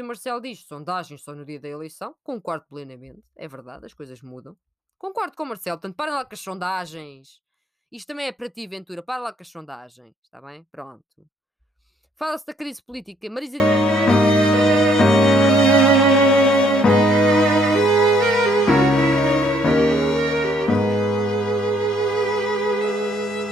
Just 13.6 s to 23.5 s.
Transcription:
Already playing: G#2 A#3 D#4 G4 C#5 D#5
13.88 E4
14.07 G#2 A#3 D#4 G4 D#5
14.54 B4
14.99 G#2 A#3 C#4 D#4 G4 C#5
15.49 D#5
15.96 C#5
16.84 G#2 B3 D#4 G#4 B4
17.75 G#4 B4
18.22 A#4
18.45 G#4
18.67 C#2 C#4 E4 F#4 A#4 C#5
18.94 E4
19.17 D#4
19.42 E4
19.64 D#2 C#4 D#4 G4 A#4 C#5
19.91 G#4
20.16 A#4
20.44 G4
20.68 G#2 B3 D#4 G#4 B4
21.76 B4
22.81 E5

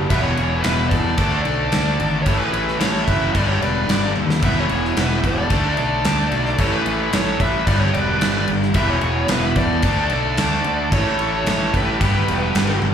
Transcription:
Already playing: G3
0.09 E1 E2 B2 E3 B4 E5, kick, crash
0.22 G#4 C#5
0.37 E1, crash
0.61 E4 B4, snare, crash
0.66 E1
0.88 E2 A4 D5, kick, crash
1.17 D2 D3 A3 D4, kick, crash
1.42 B1 A4 D5, crash
1.72 D2, snare, crash
1.99 G#1, crash
2.22 A1 A2 A4 C#5, crash
2.26 E3 A3, kick
2.37 G#4 B4
2.53 A1, crash
2.68 snare
2.78 A1 A4 C#5, snare, crash
3.05 F#1 B4 E5, kick, crash
3.33 G1 G2 D3 G3 B4 D5, kick, crash
3.47 G4 C#5
3.61 E1 B4 D5, crash
3.88 G1, snare, crash
4.16 D#2, high tom
4.30 snare
4.41 E1 E2 B2 E3 B4, kick, crash
4.45 E5
4.58 G#4 C#5
4.69 E1, crash
4.85 snare
4.97 E1 E4 B4, snare, crash
5.24 E1 A4 D5, kick, crash
5.49 D2 D3 A3 D4, kick, crash
5.77 B1 A4 D5, crash
6.04 D2, snare, crash
6.31 B1, crash
6.46 snare
6.57 A1 A2 E3 A3 A4 C#5, kick, crash
6.72 G#4 B4
6.85 A1, crash
7.13 A1 A4 C#5, snare, crash
7.40 A1 B4 E5, kick, crash
7.66 G1 G2 D3 G3 D5, kick, crash
7.71 B4
7.79 C#5
7.83 G4
7.93 E1 B4 D5, crash
8.21 G1, snare, crash
8.48 G1, crash
8.62 snare
8.74 E1 E2 B2 E3 E5, kick, crash
8.79 B4
8.90 G#4 C#5
9.01 E1, crash
9.28 E1 E4 B4, snare, crash
9.56 E2 D5, kick, crash
9.60 A4
9.82 D2 D3 A3 D4, kick, crash
10.10 B1 D5, crash
10.16 A4
10.37 D2, snare, crash
10.64 D2, crash
10.90 A1 A2 E3 A3 C#5, kick, crash
10.96 A4
11.19 A1, crash
11.46 A1 A4 C#5, snare, crash
11.73 A1 G4 B4, kick, crash
11.98 G1 G2 D3 G3, kick, crash
12.28 E1, crash
12.55 G1, snare, crash
12.82 G1, high tom

